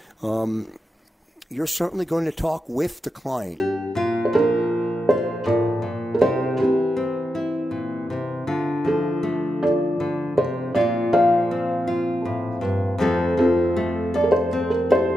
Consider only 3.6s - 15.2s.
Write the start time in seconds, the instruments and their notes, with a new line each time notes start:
Already playing: nylon-string guitar G2 G3 A#3 D4
3.60 nylon-string guitar G4
3.95 nylon-string guitar A#2 F4
4.25 felt piano C5
4.33 nylon-string guitar F3, felt piano D4 F4 A#4
5.09 nylon-string guitar F4, felt piano C5
5.46 nylon-string guitar A2, felt piano F4 A#4 D5
5.82 nylon-string guitar A#2
6.14 felt piano A#4
6.21 nylon-string guitar C3 G4, felt piano E4 G4 C5
6.58 nylon-string guitar E3, felt piano G4
6.62 felt piano C4 E4
6.97 nylon-string guitar C4
7.35 nylon-string guitar E4
7.71 nylon-string guitar A#2
8.10 nylon-string guitar C3
8.47 nylon-string guitar D3 F4
8.85 nylon-string guitar F3, felt piano F4 A4
8.89 felt piano E4
9.23 nylon-string guitar A3
9.63 felt piano F4 A4 D5
10.00 nylon-string guitar D3
10.37 nylon-string guitar C3, felt piano C5
10.75 nylon-string guitar A#2 F4, felt piano F4 D5
11.13 nylon-string guitar F3, felt piano C5 D5 F5
11.51 nylon-string guitar C4
11.87 nylon-string guitar F4
12.25 nylon-string guitar A2
12.61 nylon-string guitar G2
12.98 nylon-string guitar F2 F3 A3 C4 A4
13.37 nylon-string guitar F3, felt piano C4 F4 A4
13.76 nylon-string guitar A3
14.14 nylon-string guitar A4, felt piano D5
14.24 felt piano A#4
14.32 felt piano C5
14.53 nylon-string guitar C4
14.70 felt piano A#4
14.90 felt piano E4 G4 C5, nylon-string guitar A4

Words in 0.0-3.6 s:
Um, you're certainly going to talk with the client.